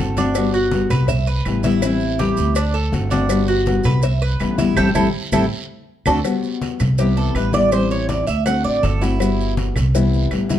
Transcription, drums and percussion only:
0.17 cowbell, high conga, short guiro, maracas
0.35 cowbell, high conga, long guiro, claves, maracas
0.53 high conga, maracas
0.71 cowbell, high conga, short guiro, maracas
0.90 cowbell, high conga, low conga, short guiro, claves, maracas
1.08 cowbell, high conga, low conga, long guiro, maracas
1.27 high conga, maracas
1.45 cowbell, high conga, short guiro, claves, maracas
1.63 cowbell, high conga, short guiro, maracas
1.82 cowbell, high conga, long guiro, claves, maracas
2.00 high conga, maracas
2.19 cowbell, high conga, short guiro, maracas
2.37 high conga, short guiro, maracas
2.55 cowbell, high conga, long guiro, claves, maracas
2.74 high conga, maracas
2.93 cowbell, high conga, short guiro, maracas
3.10 cowbell, high conga, short guiro, maracas
3.29 cowbell, high conga, long guiro, claves, maracas
3.48 high conga, maracas
3.66 cowbell, high conga, short guiro, maracas
3.84 cowbell, high conga, low conga, short guiro, claves, maracas
4.02 cowbell, high conga, long guiro, maracas
4.22 high conga, maracas
4.40 cowbell, high conga, short guiro, claves, maracas
4.58 cowbell, high conga, short guiro, maracas
4.76 cowbell, high conga, long guiro, claves, maracas
4.95 cowbell, high conga, long guiro, claves, maracas
5.32 cowbell, high conga, claves, maracas
6.06 cowbell, high conga, long guiro, claves, maracas
6.24 cowbell, high conga, long guiro, claves, maracas
6.43 high conga, maracas
6.62 cowbell, high conga, short guiro, maracas
6.80 cowbell, high conga, low conga, short guiro, claves, maracas
6.98 cowbell, high conga, long guiro, maracas
7.17 maracas
7.35 cowbell, high conga, short guiro, claves, maracas
7.53 cowbell, high conga, short guiro, maracas
7.72 cowbell, high conga, long guiro, claves, maracas
7.90 high conga, maracas
8.09 cowbell, high conga, short guiro, maracas
8.27 high conga, short guiro, maracas
8.46 cowbell, high conga, long guiro, claves, maracas
8.65 high conga, maracas
8.83 cowbell, high conga, short guiro, maracas
9.02 cowbell, short guiro, maracas
9.20 cowbell, high conga, long guiro, claves, maracas
9.39 high conga, maracas
9.57 cowbell, high conga, short guiro, maracas
9.76 cowbell, high conga, low conga, short guiro, claves, maracas
9.95 cowbell, high conga, long guiro, maracas
10.13 maracas
10.31 cowbell, high conga, short guiro, claves, maracas
10.49 cowbell, high conga, short guiro, maracas

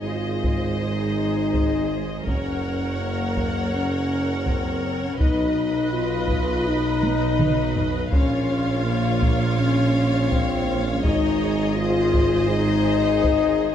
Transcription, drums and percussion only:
0.44 taiko
1.54 taiko
2.27 taiko
3.37 taiko
4.47 taiko
5.20 taiko
6.30 taiko
7.03 taiko high
7.39 taiko mid
7.76 taiko low
8.12 taiko
9.22 taiko
10.32 taiko
11.04 taiko
12.14 taiko
13.24 taiko

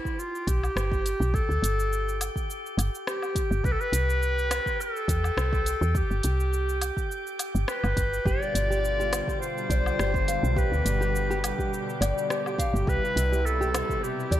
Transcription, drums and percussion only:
0.05 kick, shaker
0.20 shaker
0.35 shaker
0.47 kick, closed hi-hat, shaker
0.63 low woodblock, shaker
0.77 cross-stick, shaker
0.92 kick, shaker
1.06 closed hi-hat, shaker
1.22 shaker
1.34 kick, shaker
1.51 shaker
1.64 closed hi-hat, shaker
1.80 shaker
1.93 shaker
2.09 shaker
2.21 closed hi-hat, low woodblock, shaker
2.36 kick, shaker
2.50 shaker
2.66 shaker
2.79 closed hi-hat, low woodblock, shaker
2.95 shaker
3.07 cross-stick, shaker
3.22 low woodblock, shaker
3.35 kick, closed hi-hat, shaker
3.52 shaker
3.64 kick, shaker
3.81 shaker
3.93 closed hi-hat, shaker
4.10 shaker
4.23 shaker
4.39 shaker
4.51 cross-stick, closed hi-hat, low woodblock, shaker
4.66 kick, shaker
4.81 shaker
4.96 shaker
5.08 kick, closed hi-hat, shaker
5.24 low woodblock, shaker
5.38 cross-stick, shaker
5.53 kick, shaker
5.66 closed hi-hat, shaker
5.82 shaker
5.95 kick, shaker
6.11 shaker
6.23 closed hi-hat, shaker
6.40 shaker
6.53 shaker
6.69 shaker
6.82 closed hi-hat, low woodblock, shaker
6.97 kick, shaker
7.11 shaker
7.27 shaker
7.39 closed hi-hat, low woodblock, shaker
7.56 shaker
7.68 cross-stick, shaker
7.84 low woodblock, shaker
7.97 kick, closed hi-hat, shaker
8.14 shaker
8.26 kick, shaker
8.42 shaker
8.55 closed hi-hat, shaker
8.72 shaker
8.85 shaker
9.01 shaker
9.13 cross-stick, closed hi-hat, low woodblock, shaker
9.28 kick, shaker
9.43 shaker
9.58 shaker
9.70 kick, closed hi-hat, shaker
9.86 low woodblock, shaker
9.99 cross-stick, shaker
10.14 kick, shaker
10.28 closed hi-hat, shaker
10.45 shaker
10.56 kick, shaker
10.74 shaker
10.86 closed hi-hat, shaker
11.02 shaker
11.16 shaker
11.31 shaker
11.44 closed hi-hat, low woodblock, shaker
11.59 kick, shaker
11.74 shaker
11.89 shaker
12.02 closed hi-hat, low woodblock, shaker
12.18 shaker
12.30 cross-stick, shaker
12.46 low woodblock, shaker
12.58 kick, closed hi-hat, shaker
12.76 shaker
12.87 kick, shaker
13.05 shaker
13.17 closed hi-hat, shaker
13.33 shaker
13.47 shaker
13.62 shaker
13.74 cross-stick, closed hi-hat, low woodblock, shaker
13.89 kick, shaker
14.04 shaker
14.20 shaker
14.31 kick, closed hi-hat, shaker

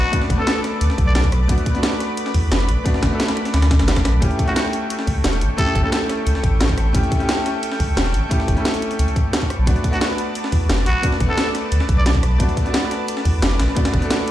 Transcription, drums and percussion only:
0.13 kick, closed hi-hat
0.22 snare
0.30 kick, closed hi-hat
0.47 snare, closed hi-hat
0.64 cross-stick, snare, closed hi-hat
0.81 closed hi-hat
0.90 snare
0.98 kick, closed hi-hat
1.15 snare, closed hi-hat
1.24 kick, snare, closed hi-hat
1.32 cross-stick, closed hi-hat
1.49 kick, closed hi-hat
1.58 closed hi-hat
1.66 kick, closed hi-hat
1.75 closed hi-hat
1.83 snare, closed hi-hat
1.92 snare
2.00 cross-stick, snare, closed hi-hat
2.17 closed hi-hat
2.26 snare
2.34 kick, closed hi-hat, open hi-hat
2.52 snare, closed hi-hat
2.60 snare, closed hi-hat
2.69 closed hi-hat
2.86 kick, closed hi-hat
2.94 snare
3.03 kick, snare, closed hi-hat
3.20 snare, closed hi-hat
3.28 snare, closed hi-hat
3.37 cross-stick, closed hi-hat
3.45 snare, closed hi-hat
3.54 snare, closed hi-hat
3.62 snare, closed hi-hat
3.71 kick, snare, closed hi-hat
3.79 snare, closed hi-hat
3.88 snare, closed hi-hat
3.96 kick, cross-stick, snare, closed hi-hat
4.05 cross-stick, snare, closed hi-hat
4.22 kick, closed hi-hat
4.31 closed hi-hat
4.39 kick, closed hi-hat
4.48 closed hi-hat
4.56 snare, closed hi-hat
4.65 snare
4.73 closed hi-hat
4.90 closed hi-hat
4.99 snare
5.07 kick, closed hi-hat, open hi-hat
5.24 snare, closed hi-hat
5.33 snare, closed hi-hat
5.41 closed hi-hat
5.58 kick, closed hi-hat
5.67 snare
5.75 kick, closed hi-hat
5.92 snare, closed hi-hat
6.09 cross-stick, snare, closed hi-hat
6.27 closed hi-hat
6.35 snare
6.44 kick, closed hi-hat
6.61 snare, closed hi-hat
6.69 kick, snare, closed hi-hat
6.78 cross-stick, closed hi-hat
6.95 kick, closed hi-hat
7.03 closed hi-hat
7.12 kick, closed hi-hat
7.20 closed hi-hat
7.29 snare, closed hi-hat
7.37 snare
7.46 cross-stick, snare, closed hi-hat
7.63 closed hi-hat
7.72 snare
7.80 kick, closed hi-hat, open hi-hat
7.97 snare, closed hi-hat
8.06 snare, closed hi-hat
8.14 closed hi-hat
8.31 kick, closed hi-hat
8.40 snare
8.48 kick, closed hi-hat
8.57 closed hi-hat
8.65 snare, closed hi-hat
8.74 closed hi-hat
8.82 closed hi-hat
8.91 closed hi-hat
8.99 closed hi-hat
9.08 closed hi-hat
9.16 kick, closed hi-hat
9.33 snare, closed hi-hat
9.42 kick, snare, closed hi-hat
9.50 cross-stick, closed hi-hat
9.67 kick, closed hi-hat
9.76 closed hi-hat
9.84 kick, closed hi-hat
9.93 closed hi-hat
10.01 snare, closed hi-hat
10.10 snare
10.18 closed hi-hat
10.35 closed hi-hat
10.44 snare
10.52 kick, closed hi-hat, open hi-hat
10.70 snare, closed hi-hat
10.78 snare, closed hi-hat
10.86 closed hi-hat
11.03 kick, closed hi-hat
11.12 snare
11.20 kick, closed hi-hat
11.38 snare, closed hi-hat
11.55 cross-stick, snare, closed hi-hat
11.72 closed hi-hat
11.80 snare
11.89 kick, closed hi-hat
12.06 snare, closed hi-hat
12.15 kick, snare, closed hi-hat
12.23 cross-stick, closed hi-hat
12.40 kick, closed hi-hat
12.49 closed hi-hat
12.57 kick, closed hi-hat
12.66 closed hi-hat
12.74 snare, closed hi-hat
12.83 snare
12.91 cross-stick, snare, closed hi-hat
13.08 closed hi-hat
13.17 snare
13.25 kick, closed hi-hat, open hi-hat
13.42 snare, closed hi-hat
13.51 snare, closed hi-hat
13.60 snare, closed hi-hat
13.68 snare
13.76 kick, closed hi-hat
13.85 snare, closed hi-hat
13.94 kick, snare, closed hi-hat
14.02 closed hi-hat
14.10 snare, closed hi-hat
14.19 snare

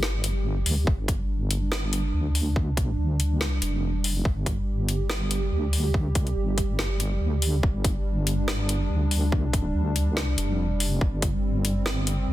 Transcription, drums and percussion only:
0.03 snare
0.24 closed hi-hat
0.66 open hi-hat
0.87 kick
1.08 kick, closed hi-hat
1.51 closed hi-hat
1.72 snare
1.93 closed hi-hat
2.35 open hi-hat
2.56 kick
2.77 kick, closed hi-hat
3.20 closed hi-hat
3.41 snare
3.62 closed hi-hat
4.04 open hi-hat
4.25 kick
4.46 kick, closed hi-hat
4.89 closed hi-hat
5.10 snare
5.31 closed hi-hat
5.73 open hi-hat
5.94 kick
6.15 kick, closed hi-hat
6.27 closed hi-hat
6.58 kick, closed hi-hat
6.79 snare
7.00 closed hi-hat
7.42 open hi-hat
7.63 kick
7.84 kick, closed hi-hat
8.27 closed hi-hat
8.48 snare
8.69 closed hi-hat
9.11 open hi-hat
9.32 kick
9.53 kick, closed hi-hat
9.96 closed hi-hat
10.17 snare
10.38 closed hi-hat
10.80 open hi-hat
11.01 kick
11.22 kick, closed hi-hat
11.65 closed hi-hat
11.86 snare
12.07 closed hi-hat

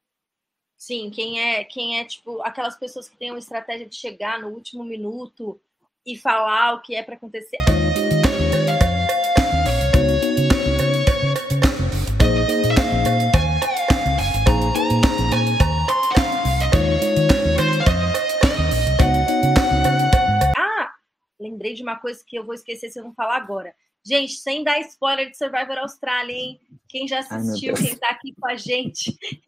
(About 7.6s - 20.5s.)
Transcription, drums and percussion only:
7.67 kick, closed hi-hat, cowbell
7.96 closed hi-hat
8.11 closed hi-hat
8.24 kick, snare, clap, closed hi-hat, cowbell
8.52 closed hi-hat, cowbell
8.67 closed hi-hat
8.81 kick, closed hi-hat, cowbell
9.09 closed hi-hat, cowbell
9.24 closed hi-hat
9.36 kick, snare, clap, closed hi-hat, cowbell
9.66 open hi-hat
9.81 closed hi-hat
9.93 kick, closed hi-hat, cowbell
10.09 closed hi-hat
10.22 closed hi-hat
10.37 closed hi-hat
10.50 kick, snare, clap, closed hi-hat, cowbell
10.79 closed hi-hat, cowbell
10.94 closed hi-hat
11.07 kick, closed hi-hat, cowbell
11.36 closed hi-hat, cowbell
11.50 closed hi-hat
11.62 kick, snare, clap, closed hi-hat, cowbell
11.92 open hi-hat
12.07 closed hi-hat
12.20 kick, closed hi-hat, cowbell
12.49 closed hi-hat
12.64 closed hi-hat
12.77 kick, snare, clap, closed hi-hat, cowbell
13.05 closed hi-hat, cowbell
13.20 closed hi-hat
13.34 kick, closed hi-hat, cowbell
13.62 closed hi-hat, cowbell
13.77 closed hi-hat
13.88 kick, snare, clap, closed hi-hat, cowbell
14.06 closed hi-hat
14.19 open hi-hat
14.34 closed hi-hat
14.46 kick, closed hi-hat, cowbell
14.62 closed hi-hat
14.75 closed hi-hat
14.90 closed hi-hat
15.03 kick, snare, clap, closed hi-hat, cowbell
15.18 closed hi-hat
15.32 closed hi-hat, cowbell
15.47 closed hi-hat
15.60 kick, closed hi-hat, cowbell
15.88 closed hi-hat, cowbell
16.03 closed hi-hat
16.15 kick, snare, clap, closed hi-hat, cowbell
16.32 closed hi-hat
16.45 open hi-hat
16.60 closed hi-hat
16.72 kick, closed hi-hat, cowbell
17.02 closed hi-hat
17.16 closed hi-hat
17.30 kick, snare, clap, closed hi-hat, cowbell
17.58 closed hi-hat, cowbell
17.73 closed hi-hat
17.86 kick, closed hi-hat, cowbell
18.14 closed hi-hat, cowbell
18.29 closed hi-hat
18.41 kick, snare, clap, closed hi-hat, cowbell
18.71 open hi-hat
18.87 closed hi-hat
18.99 kick, closed hi-hat, cowbell
19.14 closed hi-hat
19.28 closed hi-hat
19.43 closed hi-hat
19.56 kick, snare, clap, closed hi-hat, cowbell
19.84 closed hi-hat, cowbell
19.99 closed hi-hat
20.13 kick, closed hi-hat, cowbell
20.41 closed hi-hat, cowbell

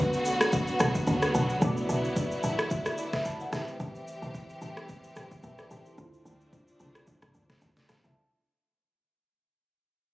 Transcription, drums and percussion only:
0.13 shaker
0.25 shaker
0.41 cross-stick, shaker
0.52 kick, shaker
0.68 shaker
0.80 cross-stick, shaker
0.95 kick, shaker
1.07 kick, shaker
1.22 cross-stick, shaker
1.35 shaker
1.50 shaker
1.62 kick, shaker
1.77 shaker
1.89 shaker
2.04 shaker
2.16 kick, shaker
2.32 shaker
2.43 shaker
2.59 cross-stick, shaker
2.71 kick, shaker
2.86 cross-stick, shaker
2.98 shaker
3.13 kick, cross-stick, snare, shaker
3.25 kick, shaker
3.40 shaker
3.53 cross-stick, snare, shaker
3.68 shaker
3.80 kick, shaker
3.95 shaker
4.08 shaker
4.23 shaker
4.35 kick, shaker
4.50 shaker
4.62 shaker
4.77 cross-stick, shaker
4.89 kick, shaker
5.04 shaker
5.16 cross-stick, shaker
5.31 kick, shaker
5.43 kick, shaker
5.58 cross-stick, shaker
5.71 shaker
5.86 shaker
5.98 kick, shaker
6.14 shaker
6.26 shaker
6.41 shaker
6.53 kick, shaker
6.68 shaker
6.80 shaker
6.95 cross-stick, shaker
7.07 kick, shaker
7.22 cross-stick, mid tom, shaker
7.34 shaker
7.50 kick, cross-stick, snare, shaker
7.61 kick, shaker
7.76 snare, shaker
7.89 cross-stick, snare, shaker
8.04 shaker

